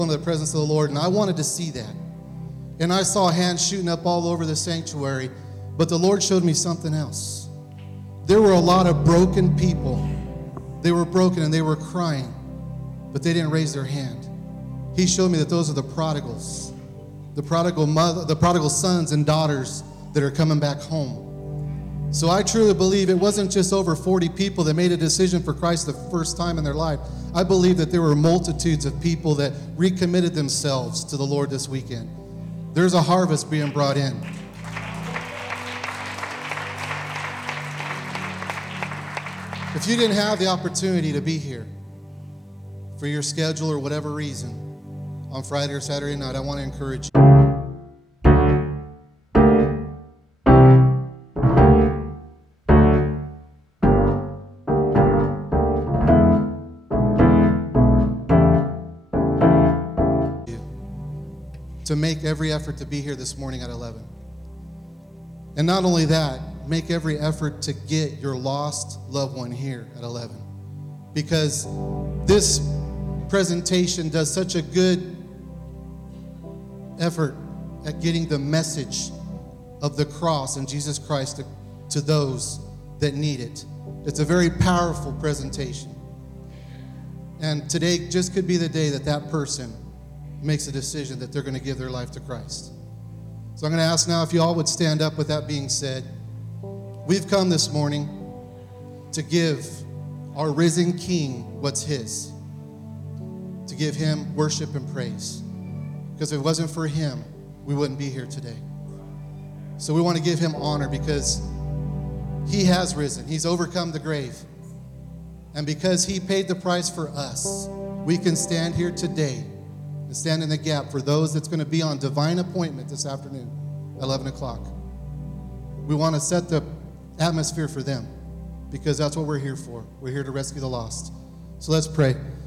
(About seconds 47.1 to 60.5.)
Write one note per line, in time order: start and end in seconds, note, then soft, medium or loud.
47.14 47.38 C#2 medium
47.14 47.38 C#3 medium
47.14 47.38 E3 medium
47.14 47.38 A3 medium
47.14 47.38 C#4 medium
47.14 47.38 G4 medium
48.24 48.48 D2 medium
48.24 48.49 D2 medium
48.24 48.49 D3 medium
48.24 48.49 F#3 medium
48.24 48.49 A3 medium
48.24 48.49 F#4 medium
49.35 49.58 D2 medium
49.35 49.58 D2 loud
49.35 49.58 D3 medium
49.35 49.58 G3 medium
49.35 49.59 A#3 medium
49.35 49.59 G4 medium
50.46 50.70 C2 medium
50.46 50.70 C3 medium
50.46 50.69 E3 medium
50.46 50.70 G3 medium
50.46 50.70 C4 medium
50.46 50.70 G4 medium
51.36 51.43 B1 soft
51.43 51.50 C2 medium
51.43 51.49 C2 medium
51.49 51.57 C#2 medium
51.56 51.81 D2 medium
51.56 51.81 D2 loud
51.56 51.80 D3 medium
51.56 51.80 G3 medium
51.56 51.81 A#3 medium
51.56 51.81 G4 medium
52.68 52.93 D2 medium
52.68 52.93 D3 medium
52.68 52.93 F#3 medium
52.68 52.93 A3 medium
52.68 52.93 F#4 medium
53.82 54.07 G1 medium
53.82 54.07 G2 medium
53.82 54.06 D3 medium
53.82 54.07 G3 medium
53.82 54.07 A#3 medium
53.82 54.07 G4 medium
54.67 54.91 D2 soft
54.67 54.92 D2 soft
54.67 54.91 D3 soft
54.67 54.91 G3 soft
54.67 54.91 A#3 soft
54.67 54.91 G4 soft
54.95 55.19 G1 medium
54.95 55.20 G1 medium
54.95 55.19 G2 medium
54.95 55.19 D3 medium
54.95 55.19 G3 medium
54.95 55.19 A#3 medium
54.95 55.19 G4 medium
55.51 55.75 D2 medium
55.51 55.76 D2 medium
55.51 55.76 D3 soft
55.51 55.76 G3 soft
55.51 55.76 A#3 soft
55.51 55.76 G4 soft
55.86 55.93 C#2 soft
55.86 55.94 C#2 soft
55.94 56.00 D2 medium
55.94 56.01 D2 medium
56.01 56.08 D#2 medium
56.01 56.07 D#2 medium
56.07 56.31 E2 medium
56.07 56.31 D3 medium
56.07 56.31 E3 medium
56.07 56.31 G#3 medium
56.07 56.31 B3 medium
56.07 56.31 E4 medium
56.90 57.15 B1 soft
56.90 57.15 B1 medium
56.90 57.15 B2 soft
56.90 57.14 D3 soft
56.90 57.15 G#3 soft
56.90 57.15 B3 soft
56.90 57.15 E4 soft
57.18 57.42 E2 medium
57.18 57.43 E2 medium
57.18 57.42 D3 medium
57.18 57.43 E3 medium
57.18 57.43 G#3 medium
57.18 57.43 B3 medium
57.18 57.43 E4 medium
57.74 57.98 B1 medium
57.74 57.98 B2 medium
57.74 57.98 D3 soft
57.74 57.98 G#3 soft
57.74 57.98 B3 soft
57.74 57.98 E4 medium
58.29 58.53 E2 medium
58.29 58.53 C#3 medium
58.29 58.53 E3 medium
58.29 58.53 G3 medium
58.29 58.54 A3 medium
58.29 58.54 E4 medium
59.13 59.37 E2 medium
59.13 59.37 C#3 soft
59.13 59.37 E3 medium
59.13 59.37 G3 soft
59.13 59.37 A3 soft
59.13 59.37 E4 soft
59.41 59.64 E2 medium
59.41 59.65 E2 medium
59.41 59.64 C#3 medium
59.41 59.65 E3 medium
59.41 59.65 G3 medium
59.41 59.65 A3 medium
59.41 59.65 E4 medium
59.97 60.21 E2 medium
59.97 60.21 C#3 soft
59.97 60.21 E3 medium
59.97 60.21 G3 soft
59.97 60.21 A3 soft
59.97 60.21 E4 soft